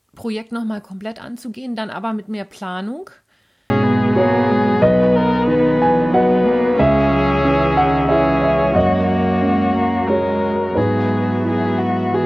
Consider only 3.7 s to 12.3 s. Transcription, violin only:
Already playing: G#4
4.16 G#4
4.82 B4
5.15 A#4
5.48 B4
6.14 B4
6.79 G#4
8.09 G#4
8.74 F#4
9.07 F#4
10.08 A#4
10.77 G#4
11.46 G#4
11.79 F#4
12.14 G#4

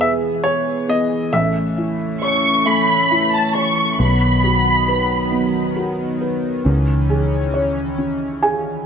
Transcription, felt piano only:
Already playing: E3 B3 G#4
0.00 B4
0.44 G#4
0.88 B3
1.33 A3
1.77 E4
2.22 C#5
2.66 A3
3.11 E4
3.55 C#5
3.99 B3
4.44 F#4
4.88 B4
5.32 B3
5.76 F#4
6.21 B4
6.65 C#4
7.10 G#4
7.54 C#5
7.98 C#4
8.42 G#4 G#5

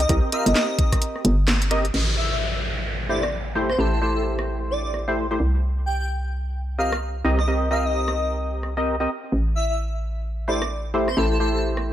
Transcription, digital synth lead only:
0.00 D#5
0.32 F5
0.46 D#5
2.17 E5
2.31 E5
3.09 D5
3.69 C5
3.79 A4
3.92 A4
4.02 A4
4.15 A4
4.71 D5
4.85 D5
5.86 G5
6.00 G5
6.79 F5
7.38 D#5
7.71 F5
7.85 D#5
9.56 E5
9.70 E5
10.48 D5
11.08 C5
11.17 A4
11.31 A4
11.40 A4
11.54 A4

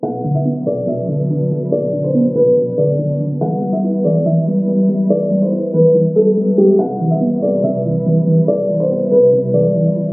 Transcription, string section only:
0.03 F#3 B3 D4 B4
3.41 G3 E4 B4
6.79 C3 E4 B4

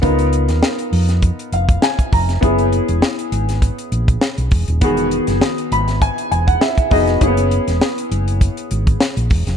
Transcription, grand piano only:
0.02 B3 D#4 F4 A#4
1.53 F5
1.83 G#5
2.13 A#5
2.41 B3 C#4 E4 G#4
4.81 D#3 B3 F#4 G#4
5.72 B5
6.02 G#5
6.31 G#5
6.47 F#5
6.61 E5
6.91 B3 D#4 F#4 G#4 D#5
7.21 A#3 C#4 E4 G#4
7.27 B3

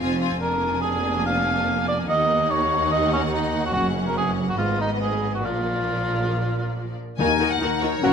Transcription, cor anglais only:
0.42 A#4
0.82 G#4
1.26 F5
1.88 D5
2.09 D#5
2.51 C#5
2.92 D#5
3.13 C#4
3.33 D#4
3.65 F#4
3.73 F#4
4.07 A#4
4.17 G#4
4.49 F#4
4.58 F4
4.81 D#4
5.01 G#4
5.35 F#4
5.45 F4
7.20 A#4
8.04 A#4

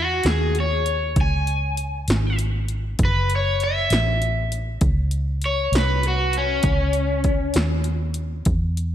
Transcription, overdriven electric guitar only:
Already playing: F#4
0.28 G#4
0.60 C#5
1.21 G#5
3.05 B4
3.36 C#5
3.64 E5
4.86 C#5
5.46 C#5
5.77 B4
6.08 F#4
6.38 C#4

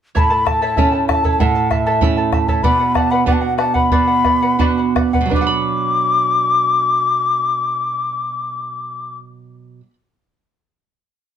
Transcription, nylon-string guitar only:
0.15 A2
0.78 A3 C#4 E4
1.40 A2
2.01 A3 C#4 E4
2.64 B2
3.26 B3 D4 F#4
3.92 B2
4.59 B3 D4 F#4
5.21 B2
5.26 F#3
5.31 D4
5.36 B4
5.41 F#5
5.47 B5

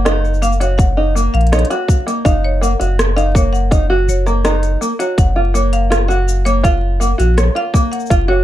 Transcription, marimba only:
0.42 F5
0.61 C#5
0.78 F#5
1.34 F5
1.53 C#5
1.71 F#5
2.25 F5
2.45 C#5
2.63 F#5
3.17 F5
3.36 C#5
3.53 F#5
4.09 C#5
4.27 A#5
4.46 A#5
5.00 C#5
5.18 F#5
5.55 C#5
5.73 F5
6.08 F#5
6.45 C#5
6.64 F5
7.01 F#5
7.37 C#5
7.56 F5
7.92 F#5
8.28 C#5

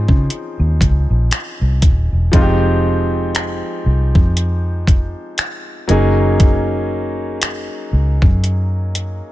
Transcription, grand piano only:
Already playing: F3 C4 C#4 D#4 G#4
2.32 F3 G#3 C4 D#4 F4
2.42 G4
5.87 F#3 A#3 C#4 D#4 G#4

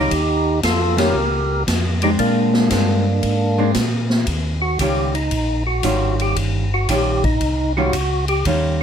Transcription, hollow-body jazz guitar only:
0.97 D#3 G3 C#4 F4
2.03 G#3 C4 D4
2.71 G#3 C4 D4
3.58 G#3 C4 D4
4.81 D#3 G3 C#4 F4
5.83 D#3 G3 C#4 F4
6.89 D#3 G3 C#4 F4
7.77 D#3 G3 C#4 F4
8.46 D#3 G3 C#4 F4

